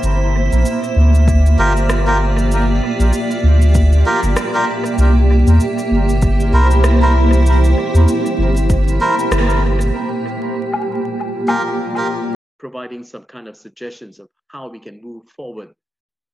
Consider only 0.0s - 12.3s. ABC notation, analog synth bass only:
X:1
M:4/4
L:1/16
Q:"Swing 16ths" 1/4=97
K:Gdor
V:1 name="Analog synth bass" clef=bass
G,,,3 B,,, z2 D,,4 G,,,6- | G,,,2 z B,,, z2 D,,4 z G,,, z4 | C,,3 E,, z2 G,,,4 C,,6- | C,,2 z E,, z2 G,,,4 z2 G,,,4 |
z16 |]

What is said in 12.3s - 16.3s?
providing some kind of suggestions of how we can move forward.